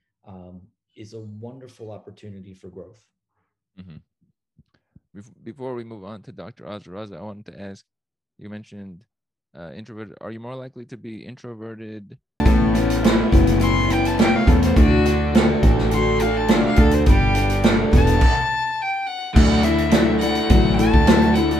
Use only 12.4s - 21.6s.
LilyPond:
<<
  \new Staff \with { instrumentName = "Fiddle" } { \time 4/4 \key d \major \tempo 4 = 104 a''4 r4 c'''8 g''16 a''16 g''16 f''16 a'16 c''16 | fis'4 r4 c'''8 f''16 a''16 f''16 f''16 a'16 c''16 | g'4 r8 a''4. g''8 fis''8 | fis''8 e''4 fis''4 a''4 fis''8 | }
  \new Staff \with { instrumentName = "Overdriven electric guitar" } { \time 4/4 \key d \major a,8 cis'8 e'8 b8 e'8 b8 cis'8 a8 | d8 d'8 a'8 fis'8 a'8 fis'8 d'8 d8 | g8 d'8 a'8 b8 r2 | <d a d' fis'>4 <d a d' fis'>16 <a d' fis'>16 <d a d' fis'>16 <a d' fis'>8 <a d' fis'>16 <d a d' fis'>8 <d a d' fis'>16 <a d' fis'>16 <d a d' fis'>16 <a d' fis'>16 | }
  \new Staff \with { instrumentName = "Steel-string acoustic guitar" } { \time 4/4 \key d \major <a, a b cis' e'>8 <b cis' e'>8 <a b cis' e'>8 <b cis' e'>8 <a, a b cis' e'>8 <b cis' e'>8 <a b cis' e'>8 <b cis' e'>8 | <d d' fis' a'>8 <d' fis' a'>8 <d d' fis' a'>8 <d' fis' a'>8 <d d' fis' a'>8 <d' fis' a'>8 <d d' fis' a'>8 <d' fis' a'>8 | <g b d' a'>8 <b d' a'>8 <g b d' a'>8 <b d' a'>8 r2 | <d fis a d' e'>8 <a d' e'>8 <fis a d' e'>8 <a d' e'>8 <d fis a d' e'>8 <a d' e'>8 <fis a d' e'>8 <a d' e'>8 | }
  \new Staff \with { instrumentName = "Fingered electric bass" } { \clef bass \time 4/4 \key d \major a,,4. fis,,2 e,8 | d,4. a,,2 d,8 | g,,4. e,,8 r2 | d,2 a,,8. d,4~ d,16 | }
  \new DrumStaff \with { instrumentName = "Drums" } \drummode { \time 4/4 <hh bd>8 hh16 hh16 <hh sn>8 <hh bd>16 hh16 hh8 hh16 hh16 <hh sn>8 <hh bd>16 hh16 | <hh bd>8 hh8 <hh sn>8 <hh bd>16 sn16 hh8 hh8 <hh sn>8 <hh bd>16 hh16 | <hh bd>8 hh16 hh16 <hh sn>8 <hh bd>16 hh16 <cymc bd>4 r4 | <cymc bd>8 hh16 hh16 <hh sn>8 hh16 hh16 <hh bd>8 hh16 bd16 <hh sn>16 hh16 hh16 hh16 | }
>>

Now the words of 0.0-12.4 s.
um, is a wonderful opportunity for growth. Mm-hmm. Before we move on to Dr. Azra I wanted to ask you mentioned uh, introverted. Are you more likely to be introverted